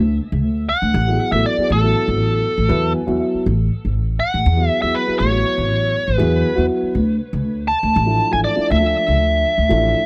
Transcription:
Already playing: D2
0.32 C#2
0.44 D2
0.69 F#5
0.82 D2
0.94 A1
1.07 F#3 B3 E4 G#4
1.32 A1 F#3 B3 E4 A4 E5
1.46 D5
1.58 F#3 B3 E4 G#4, muted upright bass stroke
1.70 A1 A4
1.81 F#3 B3 E4 A4
2.08 G#1
2.19 A1
2.58 A1
2.69 E2 F#3 B3 E4 B4
2.94 G#5
3.06 E2 F#3 B3 E4 F#4
3.19 E5
3.34 muted upright bass stroke
3.46 A1
3.85 G#1
3.97 A1
4.20 F#5
4.34 A1
4.46 E2
4.56 F#3 B3 E4 G#4
4.69 E5
4.81 E2 F#3 B3 E4 G#4 E5
4.95 B4
5.06 F#3 B3 E4 G#4, muted upright bass stroke
5.19 A1 C#5
5.31 F#3 B3 E4 F#4
5.58 G#1
5.70 A1
6.08 A1
6.17 E2 F#3 B3 E4 G#4 B4
6.55 E2 F#3 B3 E4 F#4
6.83 muted upright bass stroke
6.95 D2
7.33 C#2
7.45 D2
7.68 A5
7.83 D2
7.96 A1
8.06 F3 A3 D4 E4
8.31 A1 F3 A3 D4 E4 G#5
8.44 D5
8.55 F3 A3 D4 E4, muted upright bass stroke
8.71 D2 E5
8.79 F3 A3 D4 F4
9.08 C#2
9.20 D2
9.58 D2
9.69 A1 F3 A3 D4 E4

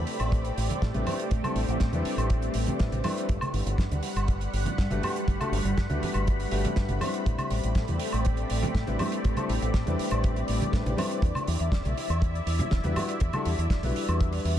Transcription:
Already playing: A3 C4 G4 D5 B5
0.07 open hi-hat
0.20 A1, closed hi-hat, high woodblock
0.32 kick, closed hi-hat
0.45 closed hi-hat
0.57 A1, open hi-hat
0.70 muted fingered electric bass stroke, closed hi-hat, high conga, low conga
0.82 A2, kick, snare, closed hi-hat
0.94 A1 G3 C4 D4 E4 B4, closed hi-hat, high conga
1.06 G3 C4 D4 E4 B4, open hi-hat, low conga, high woodblock
1.19 closed hi-hat
1.31 A1, kick, closed hi-hat
1.43 G3 C4 D4 E4 A4, closed hi-hat, high conga, high woodblock
1.55 A1, open hi-hat
1.68 A1, closed hi-hat
1.80 A2, kick, snare, closed hi-hat
1.92 E2 G3 C4 D4 E4 B4, closed hi-hat, high conga
2.05 muted fingered electric bass stroke, open hi-hat
2.17 A1, closed hi-hat, high woodblock
2.30 kick, closed hi-hat
2.42 closed hi-hat
2.54 A1, open hi-hat
2.66 muted fingered electric bass stroke, closed hi-hat, high conga, low conga
2.79 A2 G3 C4 D4 E4 B4, kick, snare, closed hi-hat
2.92 A1, closed hi-hat, high conga
3.04 G3 C4 D4 E4 B4, open hi-hat, low conga, high woodblock
3.17 closed hi-hat
3.29 G1 G3 F#5 B5, kick, closed hi-hat
3.41 closed hi-hat, high conga, high woodblock
3.54 G1, open hi-hat
3.66 G1, closed hi-hat
3.78 G2, kick, snare, closed hi-hat
3.91 D2, closed hi-hat, high conga
4.03 open hi-hat
4.16 G1, closed hi-hat, high woodblock
4.28 kick, closed hi-hat
4.41 closed hi-hat
4.53 G1, open hi-hat
4.65 closed hi-hat, high conga, low conga
4.78 G2, kick, snare, closed hi-hat
4.90 G1 A3 D4 F#4 G4 B4, closed hi-hat, high conga
5.03 A3 D4 F#4 G4 B4, open hi-hat, low conga, high woodblock
5.16 closed hi-hat
5.28 G1, kick, closed hi-hat
5.40 A3 D4 F#4 G4 A4, closed hi-hat, high conga, high woodblock
5.52 G1, open hi-hat
5.64 G1, closed hi-hat
5.77 G2, kick, snare, closed hi-hat
5.89 D2 A3 D4 F#4 G4 B4, closed hi-hat, high conga
6.02 muted fingered electric bass stroke, open hi-hat, low conga
6.14 G1, closed hi-hat, high woodblock
6.27 kick, closed hi-hat
6.40 open hi-hat
6.51 G1 A3 D4 F#4 G4 B4, open hi-hat
6.65 muted fingered electric bass stroke, closed hi-hat, high conga, low conga
6.76 G2, kick, snare, closed hi-hat
6.89 G1, closed hi-hat, high conga
7.00 G3 C4 D4 E4 C5, open hi-hat, low conga, high woodblock
7.14 closed hi-hat
7.26 A1 A3 C4 G4 D5, kick, closed hi-hat
7.38 closed hi-hat, high conga, high woodblock
7.51 A1, open hi-hat
7.63 A1, closed hi-hat
7.75 A2, kick, snare, closed hi-hat
7.88 E2, closed hi-hat, high conga
7.99 open hi-hat
8.13 A1, closed hi-hat, high woodblock
8.25 kick, closed hi-hat
8.37 closed hi-hat
8.50 A1, open hi-hat
8.63 muted fingered electric bass stroke, closed hi-hat, high conga, low conga
8.75 A2, kick, snare, closed hi-hat
8.87 A1 G3 C4 D4 E4 B4, closed hi-hat, high conga
8.99 G3 C4 D4 E4 B4, open hi-hat, low conga, high woodblock
9.12 closed hi-hat
9.24 A1, kick, closed hi-hat
9.36 G3 C4 D4 E4 A4, closed hi-hat, high conga, high woodblock
9.49 A1, open hi-hat
9.62 A1, closed hi-hat
9.74 A2, kick, snare, closed hi-hat
9.86 E2 G3 C4 D4 E4 B4, closed hi-hat, high conga
9.99 muted fingered electric bass stroke, open hi-hat
10.11 A1, closed hi-hat, high woodblock
10.24 kick, closed hi-hat
10.36 closed hi-hat
10.48 A1, open hi-hat
10.61 closed hi-hat, high conga, low conga
10.72 A2 G3 C4 D4 E4 B4, kick, snare, closed hi-hat
10.86 A1, closed hi-hat, high conga
10.97 G3 C4 D4 E4 B4, open hi-hat, low conga, high woodblock
11.11 closed hi-hat
11.22 E2 E4 E5, kick, closed hi-hat
11.35 closed hi-hat, high conga, high woodblock
11.47 E2, open hi-hat
11.60 E2, closed hi-hat
11.72 E1, kick, snare, closed hi-hat
11.85 B1, closed hi-hat, high conga
11.97 open hi-hat
12.09 E2, closed hi-hat, high woodblock
12.22 kick, closed hi-hat
12.35 closed hi-hat
12.46 E2, open hi-hat
12.59 muted fingered electric bass stroke, closed hi-hat, high conga, low conga
12.71 E1, kick, snare, closed hi-hat
12.84 E2 G3 D4 E4 F#4 B4, closed hi-hat, high conga
12.96 G3 D4 E4 F#4 B4, open hi-hat, low conga, high woodblock
13.09 closed hi-hat
13.20 E2, kick, closed hi-hat
13.33 G3 D4 E4 F#4 A4, closed hi-hat, high conga, high woodblock
13.45 E2, open hi-hat
13.58 E2, closed hi-hat
13.70 E1, kick, snare, closed hi-hat
13.83 B1 G3 D4 E4 F#4 B4, open hi-hat, high conga
13.96 open hi-hat
14.08 E2, closed hi-hat, high woodblock
14.21 kick, closed hi-hat
14.33 open hi-hat
14.45 E2, open hi-hat

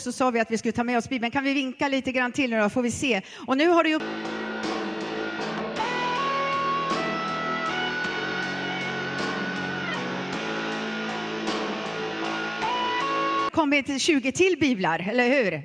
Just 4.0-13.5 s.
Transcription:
Already playing: A1 A2 E3 A3
4.24 A1, ride
4.63 A2 E3 A3, kick, snare, ride
5.00 A1, ride
5.38 A1, snare
5.58 floor tom
5.76 E1 E2 B2 E3 B4, kick, ride, crash
6.15 C#5, ride
6.52 E1, ride
6.90 E1 E2 B2 E3, snare, ride
6.96 E5
7.28 E1, ride
7.66 E1 B2 E3, ride
7.70 E2 F#5
8.04 F#1 F#2 C#3 F#3, kick, ride
8.42 F#1, ride
8.81 F#1, ride
9.18 C#3 F#3, kick, snare, ride
9.23 F#2
9.56 F#1, ride
9.94 B1 C#3 F#3, ride
9.98 F#2
10.32 A1 A2 E3 A3, kick, ride
10.72 ride
11.09 A1, ride
11.47 A1 E3 A3, snare, ride
11.51 A2
11.84 A1, ride
12.22 A1 E3 A3, ride
12.27 A2
12.61 A1 A2 E3 A3 B4, kick, ride
12.99 A1 C#5, ride
13.36 A1, ride

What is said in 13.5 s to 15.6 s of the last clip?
kommit 20 till biblar, eller hur?